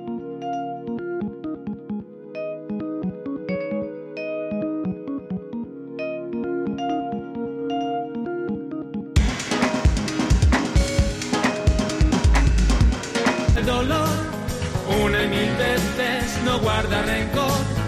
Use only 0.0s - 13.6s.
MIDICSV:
0, 0, Header, 1, 7, 480
1, 0, Start_track
1, 0, Tempo, 454545
1, 81, Time_signature, 4, 2, 24, 8
1, 14318, End_track
2, 0, Start_track
2, 0, Title_t, "Vibraphone"
2, 0, Program_c, 0, 11
2, 441, Note_on_c, 0, 77, 75
2, 517, Note_off_c, 0, 77, 0
2, 561, Note_on_c, 0, 77, 64
2, 640, Note_off_c, 0, 77, 0
2, 2481, Note_on_c, 0, 75, 79
2, 2624, Note_off_c, 0, 75, 0
2, 3682, Note_on_c, 0, 73, 76
2, 3761, Note_off_c, 0, 73, 0
2, 3807, Note_on_c, 0, 73, 67
2, 3880, Note_off_c, 0, 73, 0
2, 4401, Note_on_c, 0, 75, 84
2, 4881, Note_off_c, 0, 75, 0
2, 6324, Note_on_c, 0, 75, 82
2, 6465, Note_off_c, 0, 75, 0
2, 7164, Note_on_c, 0, 77, 84
2, 7239, Note_off_c, 0, 77, 0
2, 7282, Note_on_c, 0, 77, 76
2, 7361, Note_off_c, 0, 77, 0
2, 8130, Note_on_c, 0, 77, 78
2, 8202, Note_off_c, 0, 77, 0
2, 8243, Note_on_c, 0, 77, 70
2, 8321, Note_off_c, 0, 77, 0
2, 10160, Note_on_c, 0, 75, 91
2, 10304, Note_off_c, 0, 75, 0
2, 11364, Note_on_c, 0, 73, 84
2, 11442, Note_off_c, 0, 73, 0
2, 11487, Note_on_c, 0, 73, 74
2, 11560, Note_off_c, 0, 73, 0
2, 12087, Note_on_c, 0, 75, 92
2, 12564, Note_off_c, 0, 75, 0
2, 14005, Note_on_c, 0, 75, 92
2, 14146, Note_off_c, 0, 75, 0
2, 14318, End_track
3, 0, Start_track
3, 0, Title_t, "Analog synth pad"
3, 0, Program_c, 1, 89
3, 0, Note_on_c, 1, 61, 71
3, 0, Note_on_c, 1, 65, 68
3, 0, Note_on_c, 1, 70, 84
3, 1961, Note_off_c, 1, 61, 0
3, 1961, Note_off_c, 1, 70, 0
3, 1962, Note_off_c, 1, 65, 0
3, 2002, Note_on_c, 1, 63, 76
3, 2002, Note_on_c, 1, 68, 68
3, 2002, Note_on_c, 1, 71, 79
3, 5803, Note_off_c, 1, 63, 0
3, 5803, Note_off_c, 1, 68, 0
3, 5803, Note_off_c, 1, 71, 0
3, 5837, Note_on_c, 1, 65, 67
3, 5840, Note_on_c, 1, 61, 73
3, 5840, Note_on_c, 1, 70, 83
3, 7740, Note_off_c, 1, 65, 0
3, 7761, Note_on_c, 1, 63, 70
3, 9642, Note_off_c, 1, 61, 0
3, 9642, Note_off_c, 1, 70, 0
3, 9662, Note_off_c, 1, 63, 0
3, 9678, Note_on_c, 1, 63, 77
3, 9679, Note_on_c, 1, 68, 87
3, 9680, Note_on_c, 1, 59, 78
3, 13481, Note_off_c, 1, 63, 0
3, 13482, Note_off_c, 1, 59, 0
3, 13482, Note_off_c, 1, 68, 0
3, 13522, Note_on_c, 1, 61, 83
3, 13523, Note_on_c, 1, 65, 76
3, 13523, Note_on_c, 1, 70, 87
3, 14318, Note_off_c, 1, 61, 0
3, 14318, Note_off_c, 1, 65, 0
3, 14318, Note_off_c, 1, 70, 0
3, 14318, End_track
4, 0, Start_track
4, 0, Title_t, "Synth stab"
4, 0, Program_c, 2, 62
4, 10045, Note_on_c, 2, 56, 102
4, 10046, Note_on_c, 2, 63, 94
4, 10046, Note_on_c, 2, 68, 112
4, 10047, Note_on_c, 2, 59, 93
4, 10119, Note_off_c, 2, 56, 0
4, 10119, Note_off_c, 2, 63, 0
4, 10120, Note_off_c, 2, 59, 0
4, 10120, Note_off_c, 2, 68, 0
4, 11967, Note_on_c, 2, 56, 102
4, 11967, Note_on_c, 2, 63, 95
4, 11967, Note_on_c, 2, 68, 106
4, 11968, Note_on_c, 2, 59, 92
4, 12040, Note_off_c, 2, 56, 0
4, 12040, Note_off_c, 2, 63, 0
4, 12040, Note_off_c, 2, 68, 0
4, 12041, Note_off_c, 2, 59, 0
4, 13885, Note_on_c, 2, 58, 100
4, 13885, Note_on_c, 2, 61, 93
4, 13885, Note_on_c, 2, 70, 113
4, 13886, Note_on_c, 2, 65, 93
4, 13959, Note_off_c, 2, 58, 0
4, 13959, Note_off_c, 2, 61, 0
4, 13959, Note_off_c, 2, 65, 0
4, 13959, Note_off_c, 2, 70, 0
4, 14318, End_track
5, 0, Start_track
5, 0, Title_t, "Tonewheel organ"
5, 0, Program_c, 3, 16
5, 80, Note_on_c, 3, 58, 68
5, 190, Note_off_c, 3, 58, 0
5, 923, Note_on_c, 3, 58, 62
5, 1029, Note_off_c, 3, 58, 0
5, 1042, Note_on_c, 3, 65, 88
5, 1270, Note_off_c, 3, 65, 0
5, 1282, Note_on_c, 3, 56, 85
5, 1347, Note_off_c, 3, 56, 0
5, 1522, Note_on_c, 3, 63, 72
5, 1631, Note_off_c, 3, 63, 0
5, 1763, Note_on_c, 3, 56, 65
5, 1828, Note_off_c, 3, 56, 0
5, 2002, Note_on_c, 3, 56, 70
5, 2111, Note_off_c, 3, 56, 0
5, 2847, Note_on_c, 3, 56, 60
5, 2951, Note_off_c, 3, 56, 0
5, 2960, Note_on_c, 3, 63, 88
5, 3189, Note_off_c, 3, 63, 0
5, 3203, Note_on_c, 3, 54, 85
5, 3268, Note_off_c, 3, 54, 0
5, 3441, Note_on_c, 3, 61, 71
5, 3551, Note_off_c, 3, 61, 0
5, 3682, Note_on_c, 3, 54, 67
5, 3747, Note_off_c, 3, 54, 0
5, 3921, Note_on_c, 3, 56, 74
5, 4031, Note_off_c, 3, 56, 0
5, 4765, Note_on_c, 3, 56, 65
5, 4870, Note_off_c, 3, 56, 0
5, 4881, Note_on_c, 3, 63, 97
5, 5110, Note_off_c, 3, 63, 0
5, 5122, Note_on_c, 3, 54, 90
5, 5187, Note_off_c, 3, 54, 0
5, 5361, Note_on_c, 3, 61, 74
5, 5471, Note_off_c, 3, 61, 0
5, 5601, Note_on_c, 3, 54, 70
5, 5667, Note_off_c, 3, 54, 0
5, 5839, Note_on_c, 3, 58, 75
5, 5950, Note_off_c, 3, 58, 0
5, 6684, Note_on_c, 3, 58, 66
5, 6789, Note_off_c, 3, 58, 0
5, 6798, Note_on_c, 3, 65, 99
5, 7028, Note_off_c, 3, 65, 0
5, 7041, Note_on_c, 3, 56, 90
5, 7107, Note_off_c, 3, 56, 0
5, 7280, Note_on_c, 3, 63, 75
5, 7390, Note_off_c, 3, 63, 0
5, 7521, Note_on_c, 3, 56, 70
5, 7587, Note_off_c, 3, 56, 0
5, 7762, Note_on_c, 3, 58, 74
5, 7871, Note_off_c, 3, 58, 0
5, 8605, Note_on_c, 3, 58, 69
5, 8710, Note_off_c, 3, 58, 0
5, 8724, Note_on_c, 3, 65, 95
5, 8951, Note_off_c, 3, 65, 0
5, 8962, Note_on_c, 3, 56, 88
5, 9027, Note_off_c, 3, 56, 0
5, 9202, Note_on_c, 3, 63, 72
5, 9311, Note_off_c, 3, 63, 0
5, 9442, Note_on_c, 3, 56, 71
5, 9508, Note_off_c, 3, 56, 0
5, 9683, Note_on_c, 3, 56, 81
5, 9792, Note_off_c, 3, 56, 0
5, 10524, Note_on_c, 3, 56, 74
5, 10629, Note_off_c, 3, 56, 0
5, 10640, Note_on_c, 3, 63, 104
5, 10869, Note_off_c, 3, 63, 0
5, 10879, Note_on_c, 3, 54, 97
5, 10946, Note_off_c, 3, 54, 0
5, 11121, Note_on_c, 3, 61, 80
5, 11231, Note_off_c, 3, 61, 0
5, 11360, Note_on_c, 3, 54, 76
5, 11426, Note_off_c, 3, 54, 0
5, 11600, Note_on_c, 3, 56, 77
5, 11710, Note_off_c, 3, 56, 0
5, 12444, Note_on_c, 3, 56, 78
5, 12549, Note_off_c, 3, 56, 0
5, 12562, Note_on_c, 3, 63, 102
5, 12790, Note_off_c, 3, 63, 0
5, 12803, Note_on_c, 3, 54, 104
5, 12868, Note_off_c, 3, 54, 0
5, 13044, Note_on_c, 3, 61, 81
5, 13152, Note_off_c, 3, 61, 0
5, 13284, Note_on_c, 3, 54, 78
5, 13348, Note_off_c, 3, 54, 0
5, 13521, Note_on_c, 3, 58, 77
5, 13631, Note_off_c, 3, 58, 0
5, 14318, End_track
6, 0, Start_track
6, 0, Title_t, "808-style bass"
6, 0, Program_c, 4, 38
6, 9680, Note_on_c, 4, 32, 93
6, 9772, Note_off_c, 4, 32, 0
6, 10402, Note_on_c, 4, 32, 83
6, 10493, Note_off_c, 4, 32, 0
6, 11008, Note_on_c, 4, 35, 92
6, 11092, Note_off_c, 4, 35, 0
6, 11600, Note_on_c, 4, 32, 93
6, 11692, Note_off_c, 4, 32, 0
6, 12325, Note_on_c, 4, 32, 87
6, 12415, Note_off_c, 4, 32, 0
6, 12930, Note_on_c, 4, 32, 100
6, 13475, Note_off_c, 4, 32, 0
6, 13524, Note_on_c, 4, 34, 97
6, 13614, Note_off_c, 4, 34, 0
6, 14240, Note_on_c, 4, 34, 85
6, 14318, Note_off_c, 4, 34, 0
6, 14318, End_track
7, 0, Start_track
7, 0, Title_t, "Drums"
7, 9673, Note_on_c, 9, 51, 77
7, 9676, Note_on_c, 9, 49, 97
7, 9678, Note_on_c, 9, 36, 91
7, 9682, Note_on_c, 9, 42, 57
7, 9778, Note_off_c, 9, 51, 0
7, 9782, Note_off_c, 9, 49, 0
7, 9784, Note_off_c, 9, 36, 0
7, 9787, Note_off_c, 9, 42, 0
7, 9799, Note_on_c, 9, 38, 44
7, 9806, Note_on_c, 9, 42, 33
7, 9905, Note_off_c, 9, 38, 0
7, 9911, Note_off_c, 9, 42, 0
7, 9921, Note_on_c, 9, 51, 93
7, 9922, Note_off_c, 9, 51, 0
7, 9922, Note_on_c, 9, 51, 65
7, 10028, Note_off_c, 9, 51, 0
7, 10044, Note_on_c, 9, 38, 49
7, 10046, Note_on_c, 9, 42, 66
7, 10150, Note_off_c, 9, 38, 0
7, 10152, Note_off_c, 9, 42, 0
7, 10161, Note_on_c, 9, 51, 89
7, 10162, Note_on_c, 9, 38, 105
7, 10162, Note_on_c, 9, 39, 110
7, 10162, Note_on_c, 9, 42, 53
7, 10267, Note_off_c, 9, 39, 0
7, 10267, Note_off_c, 9, 42, 0
7, 10267, Note_off_c, 9, 51, 0
7, 10268, Note_off_c, 9, 38, 0
7, 10282, Note_on_c, 9, 38, 67
7, 10285, Note_on_c, 9, 42, 35
7, 10388, Note_off_c, 9, 38, 0
7, 10391, Note_off_c, 9, 42, 0
7, 10401, Note_on_c, 9, 36, 109
7, 10401, Note_on_c, 9, 51, 89
7, 10406, Note_off_c, 9, 51, 0
7, 10406, Note_on_c, 9, 51, 67
7, 10507, Note_off_c, 9, 36, 0
7, 10511, Note_off_c, 9, 51, 0
7, 10524, Note_on_c, 9, 38, 37
7, 10525, Note_on_c, 9, 42, 67
7, 10630, Note_off_c, 9, 38, 0
7, 10631, Note_off_c, 9, 42, 0
7, 10643, Note_on_c, 9, 42, 54
7, 10643, Note_on_c, 9, 51, 83
7, 10748, Note_off_c, 9, 42, 0
7, 10749, Note_off_c, 9, 51, 0
7, 10762, Note_on_c, 9, 38, 59
7, 10767, Note_on_c, 9, 42, 34
7, 10868, Note_off_c, 9, 38, 0
7, 10872, Note_off_c, 9, 42, 0
7, 10876, Note_on_c, 9, 51, 73
7, 10882, Note_off_c, 9, 51, 0
7, 10882, Note_on_c, 9, 51, 93
7, 10885, Note_on_c, 9, 36, 94
7, 10987, Note_off_c, 9, 51, 0
7, 10990, Note_off_c, 9, 36, 0
7, 11006, Note_on_c, 9, 42, 70
7, 11112, Note_off_c, 9, 42, 0
7, 11118, Note_on_c, 9, 38, 108
7, 11118, Note_on_c, 9, 51, 90
7, 11123, Note_on_c, 9, 39, 103
7, 11123, Note_on_c, 9, 42, 56
7, 11224, Note_off_c, 9, 38, 0
7, 11224, Note_off_c, 9, 51, 0
7, 11229, Note_off_c, 9, 39, 0
7, 11229, Note_off_c, 9, 42, 0
7, 11239, Note_on_c, 9, 38, 54
7, 11247, Note_on_c, 9, 42, 32
7, 11344, Note_off_c, 9, 38, 0
7, 11353, Note_off_c, 9, 42, 0
7, 11358, Note_on_c, 9, 36, 104
7, 11363, Note_on_c, 9, 51, 87
7, 11364, Note_on_c, 9, 46, 87
7, 11463, Note_off_c, 9, 36, 0
7, 11469, Note_off_c, 9, 46, 0
7, 11469, Note_off_c, 9, 51, 0
7, 11488, Note_on_c, 9, 42, 64
7, 11594, Note_off_c, 9, 42, 0
7, 11599, Note_on_c, 9, 51, 85
7, 11601, Note_on_c, 9, 36, 106
7, 11605, Note_on_c, 9, 42, 59
7, 11705, Note_off_c, 9, 51, 0
7, 11706, Note_off_c, 9, 36, 0
7, 11711, Note_off_c, 9, 42, 0
7, 11728, Note_on_c, 9, 42, 33
7, 11833, Note_off_c, 9, 42, 0
7, 11843, Note_on_c, 9, 51, 70
7, 11844, Note_off_c, 9, 51, 0
7, 11844, Note_on_c, 9, 51, 89
7, 11949, Note_off_c, 9, 51, 0
7, 11961, Note_on_c, 9, 38, 59
7, 11968, Note_on_c, 9, 42, 69
7, 12067, Note_off_c, 9, 38, 0
7, 12074, Note_off_c, 9, 42, 0
7, 12077, Note_on_c, 9, 51, 78
7, 12083, Note_on_c, 9, 38, 117
7, 12084, Note_on_c, 9, 39, 109
7, 12084, Note_on_c, 9, 42, 55
7, 12183, Note_off_c, 9, 51, 0
7, 12188, Note_off_c, 9, 38, 0
7, 12190, Note_off_c, 9, 39, 0
7, 12190, Note_off_c, 9, 42, 0
7, 12209, Note_on_c, 9, 42, 35
7, 12314, Note_off_c, 9, 42, 0
7, 12325, Note_on_c, 9, 36, 98
7, 12325, Note_on_c, 9, 51, 84
7, 12431, Note_off_c, 9, 36, 0
7, 12431, Note_off_c, 9, 51, 0
7, 12447, Note_on_c, 9, 42, 62
7, 12448, Note_on_c, 9, 38, 59
7, 12553, Note_off_c, 9, 42, 0
7, 12554, Note_off_c, 9, 38, 0
7, 12559, Note_on_c, 9, 51, 92
7, 12564, Note_on_c, 9, 42, 56
7, 12665, Note_off_c, 9, 51, 0
7, 12669, Note_off_c, 9, 42, 0
7, 12680, Note_on_c, 9, 36, 104
7, 12687, Note_on_c, 9, 42, 35
7, 12785, Note_off_c, 9, 36, 0
7, 12792, Note_off_c, 9, 42, 0
7, 12799, Note_on_c, 9, 51, 70
7, 12803, Note_on_c, 9, 38, 120
7, 12804, Note_off_c, 9, 51, 0
7, 12804, Note_on_c, 9, 51, 88
7, 12909, Note_off_c, 9, 38, 0
7, 12910, Note_off_c, 9, 51, 0
7, 12927, Note_on_c, 9, 42, 68
7, 13033, Note_off_c, 9, 42, 0
7, 13043, Note_on_c, 9, 39, 109
7, 13043, Note_on_c, 9, 42, 55
7, 13046, Note_on_c, 9, 51, 103
7, 13149, Note_off_c, 9, 39, 0
7, 13149, Note_off_c, 9, 42, 0
7, 13152, Note_off_c, 9, 51, 0
7, 13167, Note_on_c, 9, 36, 90
7, 13169, Note_on_c, 9, 42, 33
7, 13273, Note_off_c, 9, 36, 0
7, 13275, Note_off_c, 9, 42, 0
7, 13283, Note_on_c, 9, 51, 87
7, 13288, Note_off_c, 9, 51, 0
7, 13288, Note_on_c, 9, 51, 76
7, 13394, Note_off_c, 9, 51, 0
7, 13407, Note_on_c, 9, 38, 58
7, 13408, Note_on_c, 9, 42, 65
7, 13513, Note_off_c, 9, 38, 0
7, 13513, Note_off_c, 9, 42, 0
7, 13524, Note_on_c, 9, 36, 98
7, 13525, Note_on_c, 9, 42, 56
7, 13525, Note_on_c, 9, 51, 83
7, 13629, Note_off_c, 9, 36, 0
7, 13630, Note_off_c, 9, 42, 0
7, 13630, Note_off_c, 9, 51, 0
7, 13645, Note_on_c, 9, 38, 47
7, 13647, Note_on_c, 9, 42, 32
7, 13750, Note_off_c, 9, 38, 0
7, 13752, Note_off_c, 9, 42, 0
7, 13761, Note_on_c, 9, 51, 62
7, 13762, Note_off_c, 9, 51, 0
7, 13762, Note_on_c, 9, 51, 86
7, 13868, Note_off_c, 9, 51, 0
7, 13886, Note_on_c, 9, 42, 66
7, 13891, Note_on_c, 9, 38, 43
7, 13992, Note_off_c, 9, 42, 0
7, 13997, Note_off_c, 9, 38, 0
7, 14004, Note_on_c, 9, 39, 113
7, 14004, Note_on_c, 9, 42, 57
7, 14005, Note_on_c, 9, 38, 125
7, 14009, Note_on_c, 9, 51, 93
7, 14110, Note_off_c, 9, 38, 0
7, 14110, Note_off_c, 9, 39, 0
7, 14110, Note_off_c, 9, 42, 0
7, 14115, Note_off_c, 9, 51, 0
7, 14129, Note_on_c, 9, 42, 33
7, 14132, Note_on_c, 9, 38, 60
7, 14234, Note_off_c, 9, 42, 0
7, 14238, Note_off_c, 9, 38, 0
7, 14240, Note_on_c, 9, 36, 93
7, 14242, Note_on_c, 9, 51, 73
7, 14244, Note_off_c, 9, 51, 0
7, 14244, Note_on_c, 9, 51, 84
7, 14318, Note_off_c, 9, 36, 0
7, 14318, Note_off_c, 9, 51, 0
7, 14318, End_track
0, 0, End_of_file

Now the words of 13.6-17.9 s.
el dolor. Una y mil veces no guarda rencor.